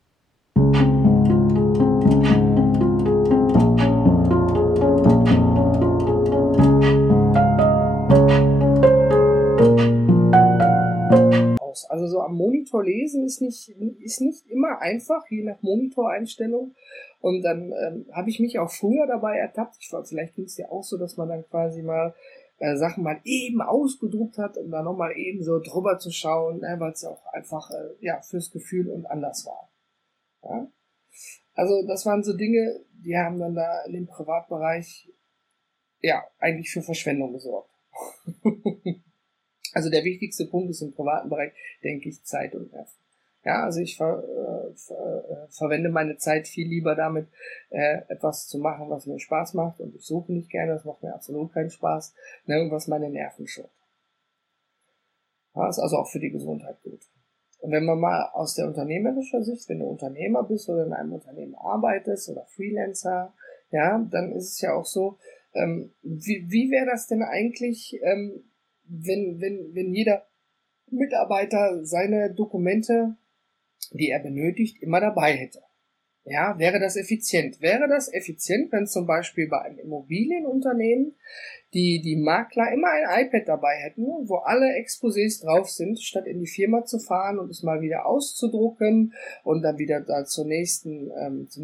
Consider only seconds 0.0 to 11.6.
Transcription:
0.56 C#2
0.80 C4
1.05 G#2
1.30 F4
1.55 G#4
1.80 C4
2.05 C#2
2.30 G#2
2.57 C4
2.81 F4
3.05 G#4
3.31 C4
3.55 A#1
3.80 C#4
4.05 F2
4.31 F4
4.55 G#4
4.81 C#4
5.05 A#1
5.30 F2
5.56 C#4
5.81 F4
6.07 G#4
6.32 C#4
6.58 C#2 G#4
7.10 G#2
7.35 F5
7.59 D#5
8.09 C#2 C#5
8.61 C#4
8.83 C5
9.10 G#4
9.58 A#2 A#4
10.09 F3
10.33 F#5
10.60 F5
11.10 A#2 C5

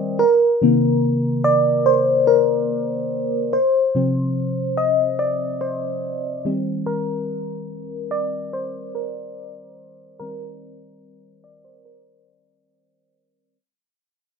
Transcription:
Already playing: D5 D#5
0.19 A#4
0.62 C3 D#3 A#3
1.44 D5
1.86 C5
2.27 A#4
3.53 C5
3.95 C3 F3 C4
4.77 D#5
5.19 D5
5.61 C5
6.45 D#3 G3 C4
6.86 A#4
8.11 D5
8.53 C5
8.95 A#4
10.19 D#3 G3 C4 A#4
11.44 D5
11.64 C5
11.85 A#4

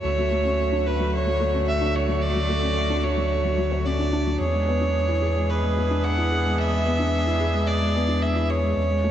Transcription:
Already playing: C#5 E5
0.04 D2 D3 A3 F#4
0.18 F#3
0.31 A3
0.45 C#4
0.72 D4
0.86 F#4 B4
1.00 F#3
1.14 C#5
1.27 F#3
1.40 A3
1.54 C#4
1.67 E5
1.81 D4
1.95 F#4 C#5
2.08 F#3
2.22 D5
2.36 F#3
2.49 A3
2.63 C#4
2.90 D4
3.04 F#4 C#5
3.17 F#3
3.45 F#3
3.58 F#3
3.72 C#5
3.85 C#4 D5
3.99 D4
4.13 D4
4.26 F#3
4.40 E2 E3 B3 D4 G#4 C#5
4.54 G#3
4.67 B3
4.81 D4
5.08 E4
5.22 G#4
5.36 G#3
5.50 B4
5.63 G#3
5.77 B3
5.90 D4
6.04 F#5
6.17 E4
6.31 G#4
6.45 G#3
6.58 E5
6.72 G#3
6.86 B3
6.99 D4
7.27 E4
7.40 G#4
7.54 G#3
7.67 D5
7.81 G#3
7.95 B3
8.08 D4
8.22 E5
8.36 E4
8.49 G#4 C#5
8.63 G#3
8.77 E2 C#4
8.90 G#3
9.04 A3

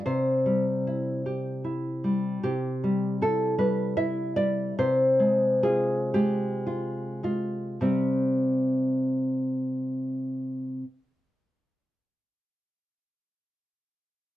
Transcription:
0.05 C3 C5
0.46 G3
0.87 E4
1.26 G4
1.65 E4
2.04 G3
2.44 C3 G4
2.84 G3
3.22 E4 A4
3.58 G3 B4
3.97 E4 E5
4.36 G3 D5
4.78 C3 C5
5.20 G#3
5.63 F4 G#4
6.14 G#3 G4
6.67 F4
7.23 G#3 F4
7.81 C3 G3 C4

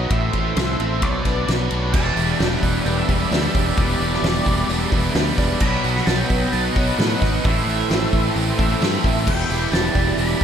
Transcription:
Already playing: F#3 B3 D#4 F#4 D#5
0.10 A1 A2 E3 A4 C5 E5 C6, kick, ride
0.33 A1 E3 E4, kick, ride
0.56 C2 E3 C4, snare, ride
0.80 A1 E3 A3 C4 E5, ride
1.01 B1 B2 F#3 F#4 B4 D5 B5, kick, ride
1.25 B1 B3 D4, kick, snare, ride
1.48 B1 F#3 F#4, snare, ride
1.71 B1 F#3 D4, ride
1.93 E1 E2 B2 G3 G4 D5 E5 A5 B5, kick, crash
1.97 E3
2.17 E1 E3 E4, open hi-hat
2.39 E1 G3 D4 G5, snare, open hi-hat
2.51 F#5
2.63 E1 E3 G3, kick, open hi-hat
2.85 E1 G3 B3 D4 G5, open hi-hat
2.97 E5
3.09 E1 E3 G3 E4, kick, open hi-hat
3.31 D2 G3 B3 D4 E5, snare, open hi-hat
3.44 E5
3.54 E1 G3 D4, kick, open hi-hat
3.76 E1 E2 B2 E3 G3 D5, kick, open hi-hat
4.00 E1 E3 E4, open hi-hat
4.14 snare
4.22 E1 G3 D4, snare, open hi-hat
4.46 E1 E3 G3, kick, open hi-hat
4.69 E1 G3 B3 D4, open hi-hat
4.92 E1 E3 G3 E4, kick, open hi-hat
5.15 D2 G3 B3 D4, snare, open hi-hat
5.38 E1 G3 D4, kick, snare, open hi-hat
5.60 B1 B2 F#3 B3 B4 D#5 B5, kick, crash
5.84 B1 F#3 F#4, open hi-hat
5.96 snare
6.06 B1 F#3 B3 D#4 A5, snare, open hi-hat
6.18 G5
6.30 B1 F#3, kick, open hi-hat
6.53 B1 B3 D#4 A5, open hi-hat
6.63 F#5
6.76 B1 F#3 F#4, kick, open hi-hat
6.98 A2 B3 D#4 F#5, snare, open hi-hat
7.10 F#5
7.21 G#1 B3 D#4, kick, snare, open hi-hat
7.43 A1 A2 E3 A3 A4 C5 E5 C6, kick, open hi-hat
7.67 A1 E3 E4, open hi-hat
7.90 A1 E3 A3 C4, snare, open hi-hat
8.13 A1 E3, kick, open hi-hat
8.36 A1 A3 C4, open hi-hat
8.58 A1 E3 E4 E5, kick, open hi-hat
8.81 G2 A3 C4, snare, open hi-hat
9.03 A1 A3 C4 E4, kick, open hi-hat
9.26 E1 E2 B2 E3 G3 G4 D5 G5 B5, kick, crash
9.49 E1 E3 E4, open hi-hat
9.72 E1 G3 D4 A5, snare, open hi-hat
9.95 E1 E3 G3, kick, open hi-hat
10.17 E1 G3 B3 D4 B5, open hi-hat

